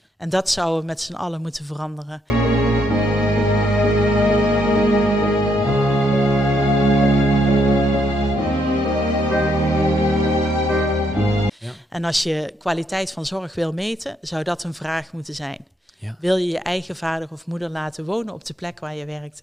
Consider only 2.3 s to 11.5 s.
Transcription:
2.30 2.86 A#1 medium
2.30 2.86 A#2 medium
2.30 2.44 G#3 medium
2.30 5.63 G#3 medium
2.30 2.86 A#3 medium
2.30 2.44 C#4 medium
2.30 2.87 C#4 medium
2.30 2.85 G#4 medium
2.30 2.86 G#4 medium
2.30 2.45 A#4 medium
2.30 2.86 A#4 medium
2.30 2.67 C#5 medium
2.30 2.86 C#5 medium
2.44 2.86 G#3 soft
2.44 2.86 C#4 soft
2.44 2.87 A#4 medium
2.90 5.62 G#1 medium
2.90 3.35 G#2 medium
2.90 5.62 G#2 medium
2.90 5.62 A#3 medium
2.90 5.63 A#3 medium
2.90 8.34 G#4 medium
2.90 5.35 A#4 medium
2.90 5.63 D#5 medium
3.37 3.78 D#4 soft
3.37 3.79 A#4 medium
3.83 4.25 G#3 soft
3.83 4.25 D#4 soft
3.83 4.25 A#4 medium
4.29 4.71 G#3 medium
4.29 4.71 D#4 medium
4.29 4.71 A#4 medium
4.75 5.17 D#4 soft
4.75 5.17 A#4 medium
5.21 5.62 G#3 soft
5.21 5.62 D#4 soft
5.21 5.63 A#4 medium
5.66 8.34 C#2 medium
5.66 6.10 C#2 medium
5.66 8.34 C#2 medium
5.66 8.20 F3 medium
5.66 8.34 G#3 medium
5.66 8.20 C#4 medium
5.66 8.34 C#5 medium
5.66 8.34 F5 medium
5.66 8.38 F5 medium
6.12 6.53 F4 medium
6.12 6.53 C#5 medium
6.57 6.98 G#3 soft
6.57 6.98 F4 soft
6.57 6.98 C#5 medium
7.02 7.43 G#3 medium
7.02 7.44 F4 soft
7.02 7.43 C#5 medium
7.48 7.89 F4 medium
7.48 7.89 C#5 medium
7.93 8.34 G#3 soft
7.93 8.35 F4 soft
7.93 8.35 C#5 medium
8.37 11.12 D#2 medium
8.37 8.83 D#2 medium
8.37 11.12 D#2 medium
8.37 11.12 G3 medium
8.37 11.12 C4 medium
8.37 8.81 C4 medium
8.37 11.12 G4 medium
8.37 9.74 D#5 medium
8.84 9.31 A#3 medium
8.84 9.27 D#4 medium
8.84 9.27 C5 medium
9.31 11.16 G3 medium
9.31 9.74 G3 soft
9.31 9.74 D#4 soft
9.31 9.47 G4 medium
9.31 9.47 C5 medium
9.31 9.74 C5 medium
9.31 9.53 D#5 medium
9.77 10.20 G3 soft
9.77 10.20 D#4 soft
9.77 10.20 C5 medium
9.77 11.16 G5 medium
10.24 10.66 D#4 medium
10.24 10.66 C5 medium
10.69 11.12 G3 soft
10.69 11.13 D#4 soft
10.69 10.85 G4 medium
10.69 10.86 C5 medium
10.69 11.13 C5 medium
10.69 10.91 D#5 medium
11.16 11.50 G#1 medium
11.16 11.50 G#2 medium
11.16 11.50 G#3 medium
11.16 11.50 A#3 medium
11.16 11.50 G#4 medium
11.16 11.50 F5 medium

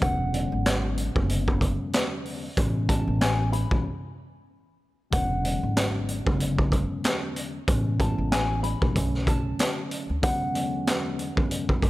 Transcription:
0.00 0.46 E1 loud
0.00 0.31 E2 loud
0.00 0.31 D3 medium
0.00 0.31 F#3 medium
0.00 0.31 G#3 medium
0.00 0.31 B3 medium
0.00 0.31 C#4 loud
0.00 1.44 F#5 loud
0.00 kick loud
0.00 closed hi-hat medium
0.32 1.08 E2 medium
0.32 1.08 D3 medium
0.32 1.08 F#3 medium
0.32 1.08 G#3 medium
0.32 1.08 B3 medium
0.32 1.08 C#4 loud
0.32 closed hi-hat medium
0.52 1.08 G#1 loud
0.66 snare loud
0.66 clap loud
0.66 closed hi-hat loud
0.98 closed hi-hat medium
1.14 1.72 F#1 loud
1.14 2.46 E2 loud
1.14 2.47 D3 medium
1.14 2.47 F#3 medium
1.14 2.47 G#3 medium
1.14 2.47 B3 medium
1.14 2.47 C#4 loud
1.14 kick loud
1.30 closed hi-hat medium
1.48 kick medium
1.61 kick loud
1.61 closed hi-hat medium
1.93 snare loud
1.93 clap loud
1.93 closed hi-hat medium
2.25 open hi-hat medium
2.57 3.01 A1 loud
2.57 2.87 A2 medium
2.57 2.87 E3 medium
2.57 2.87 G#3 medium
2.57 2.88 B3 medium
2.57 2.88 C#4 loud
2.57 kick loud
2.57 closed hi-hat medium
2.89 3.64 A2 medium
2.89 3.64 E3 medium
2.89 3.64 G#3 medium
2.89 3.64 B3 medium
2.89 3.65 C#4 loud
2.89 3.18 A5 medium
2.89 kick loud
2.89 closed hi-hat medium
3.08 3.63 A1 loud
3.21 3.50 G#5 medium
3.21 snare loud
3.21 clap medium
3.21 closed hi-hat loud
3.52 3.83 B5 medium
3.52 closed hi-hat medium
3.71 3.83 B1 loud
3.71 3.85 A2 medium
3.71 3.86 E3 medium
3.71 3.86 G#3 medium
3.71 3.86 B3 medium
3.71 3.86 C#4 loud
3.71 kick loud
5.10 5.56 E1 loud
5.10 5.41 E2 loud
5.10 5.41 D3 medium
5.10 5.41 F#3 medium
5.10 5.42 G#3 medium
5.10 5.42 B3 medium
5.10 5.42 C#4 loud
5.10 6.54 F#5 medium
5.10 kick loud
5.10 closed hi-hat loud
5.43 6.18 E2 loud
5.43 6.18 D3 medium
5.43 6.18 F#3 medium
5.43 6.19 G#3 loud
5.43 6.19 B3 medium
5.43 6.19 C#4 loud
5.43 closed hi-hat medium
5.63 6.19 G#1 medium
5.77 snare loud
5.77 clap loud
5.77 closed hi-hat loud
6.09 closed hi-hat medium
6.24 6.82 F#1 loud
6.24 7.57 E2 medium
6.24 7.57 D3 medium
6.24 7.57 F#3 medium
6.24 7.57 G#3 medium
6.24 7.57 B3 medium
6.24 7.58 C#4 loud
6.24 kick loud
6.40 closed hi-hat medium
6.58 kick medium
6.72 kick loud
6.72 closed hi-hat medium
7.04 snare loud
7.04 clap loud
7.04 closed hi-hat medium
7.36 closed hi-hat medium
7.68 8.12 A1 loud
7.68 7.98 A2 medium
7.68 7.98 E3 medium
7.68 7.98 G#3 medium
7.68 7.98 B3 medium
7.68 7.98 C#4 loud
7.68 kick loud
7.68 closed hi-hat medium
8.00 8.75 A2 loud
8.00 8.75 E3 medium
8.00 8.75 G#3 medium
8.00 8.75 B3 medium
8.00 8.75 C#4 loud
8.00 8.29 A5 medium
8.00 kick loud
8.00 closed hi-hat medium
8.18 8.74 A1 medium
8.32 8.60 G#5 loud
8.32 snare loud
8.32 clap loud
8.32 closed hi-hat loud
8.63 9.23 B5 medium
8.63 closed hi-hat medium
8.82 8.94 B1 loud
8.82 8.96 A2 medium
8.82 8.96 E3 medium
8.82 8.96 G#3 medium
8.82 8.96 B3 medium
8.82 8.95 C#4 loud
8.82 kick loud
8.95 9.51 B1 loud
8.95 10.14 D3 loud
8.95 10.14 F#3 medium
8.95 10.14 A3 medium
8.95 10.15 C#4 loud
8.95 kick loud
8.95 closed hi-hat medium
9.14 snare soft
9.27 10.20 A5 medium
9.27 kick loud
9.27 closed hi-hat medium
9.59 snare loud
9.59 clap loud
9.59 closed hi-hat loud
9.91 closed hi-hat medium
10.10 10.23 D2 medium
10.21 10.52 E2 loud
10.21 10.52 D3 medium
10.21 10.52 F#3 medium
10.21 10.52 G#3 medium
10.21 10.52 B3 medium
10.21 10.52 C#4 loud
10.21 11.65 F#5 loud
10.21 kick loud
10.21 closed hi-hat medium
10.53 11.29 E2 medium
10.53 11.29 D3 medium
10.53 11.29 F#3 medium
10.53 11.29 G#3 medium
10.53 11.29 B3 medium
10.53 11.29 C#4 loud
10.53 closed hi-hat medium
10.87 snare loud
10.87 clap medium
10.87 closed hi-hat medium
11.19 closed hi-hat medium
11.35 11.90 E2 loud
11.35 11.90 D3 medium
11.35 11.90 F#3 medium
11.35 11.90 G#3 medium
11.35 11.90 B3 loud
11.35 11.90 C#4 loud
11.35 kick loud
11.51 closed hi-hat medium
11.69 kick medium
11.82 kick loud
11.82 closed hi-hat medium

